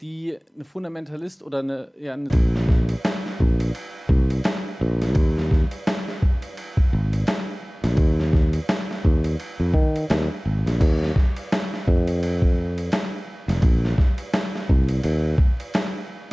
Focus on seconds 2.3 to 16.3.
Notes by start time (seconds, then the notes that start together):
2.33 A#1, kick, ride
2.56 snare
2.69 kick, snare
2.89 ride
3.05 snare, hi-hat pedal, ride
3.26 snare
3.40 A#1, kick
3.60 ride
3.75 ride
4.09 C2, kick
4.30 ride
4.44 snare, hi-hat pedal, ride
4.81 A#1
5.02 snare, ride
5.15 D#2, kick, ride
5.38 snare
5.51 kick, snare
5.71 ride
5.87 snare, hi-hat pedal, ride
6.08 snare
6.23 kick
6.42 ride
6.57 ride
6.77 kick
6.93 G#1
7.13 ride
7.27 snare, hi-hat pedal, ride
7.84 A#1, snare, ride
7.97 D#2, kick, ride
8.20 snare
8.33 kick, snare
8.53 ride
8.69 snare, hi-hat pedal, ride
8.91 snare
9.05 D#2, kick
9.24 ride
9.40 ride
9.60 F2
9.74 D#3, kick
9.96 ride
10.10 D#2, snare, hi-hat pedal, ride
10.45 G#1
10.66 A#1, snare, ride
10.81 D#2, kick, crash, ride
11.03 snare
11.16 kick, snare
11.37 ride
11.52 snare, hi-hat pedal, ride
11.74 snare
11.88 F2, kick
12.07 ride
12.23 ride
12.42 kick
12.78 ride
12.92 snare, hi-hat pedal, ride
13.48 F1, snare, ride
13.62 A#1, kick, ride
13.85 snare
13.98 kick, snare
14.18 ride
14.33 snare, hi-hat pedal, ride
14.55 snare
14.69 C2, kick
14.89 ride
15.04 D#2, ride
15.38 kick
15.60 ride
15.74 snare, hi-hat pedal, ride